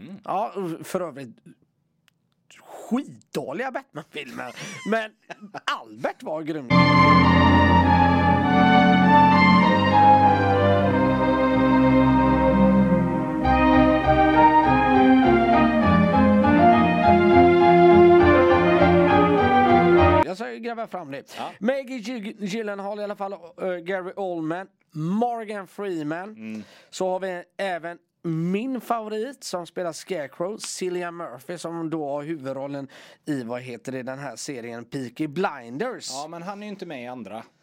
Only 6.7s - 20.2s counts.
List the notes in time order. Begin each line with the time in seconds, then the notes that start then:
Already playing: F1 F2 G#3 C4 D4 D5 C6
7.25 A#5
7.85 G#3 C4 D4 D5 G#5
8.45 F#1 F#2 A3 C4 D4 D5 F#5
9.04 A3 C4 D4 D5 A5
9.34 C6
9.64 G1 G2 G3 C4 D#4 C5 A#5
9.94 G#5
10.26 G3 D4 F4 B4 G5
10.56 D5
10.88 C2 C3 G3 C4 D#4 C5
11.55 C3
12.19 D#3
12.50 G3
12.82 F3
13.13 D#3
13.43 C2 C4 D#4 D#5 G5
13.73 C2 G5
14.03 C2 D#4 G4 G5
14.32 C2 A#4 G5
14.36 A#5
14.63 C2 C4 G#4 G5 G#5
14.94 C2 G4 G5
15.23 C2 A#3 F4 F5 G5
15.52 C2 D#4 D#5 G5
15.82 F2 G#3 D4 D5 G#5
16.12 F2 C4 C5 G#5
16.43 F2 A#3 D4 D5 G#5
16.58 F4 F5
16.72 F2 D#4 D#5 G#5
17.02 F2 G#3 F4 F5 G#5
17.31 F2 C4 G#5
17.60 F2 A#3 G#5
17.90 F2 G#3 G#5
18.20 F2 D4 F4 D5 G5
18.35 C4 C5
18.50 F2 D4 D5 G5
18.65 D#4 D#5
18.79 F2 D4 F4 F5 G5
19.08 F2 G#4 G5 G#5
19.38 F2 B3 G4 G5
19.67 F2 F4 F5 G5
19.96 F2 D4 D#4 D#5 G5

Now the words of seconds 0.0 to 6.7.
Ja, för övrigt skitdåliga Batman-filmer. Men Albert var grym.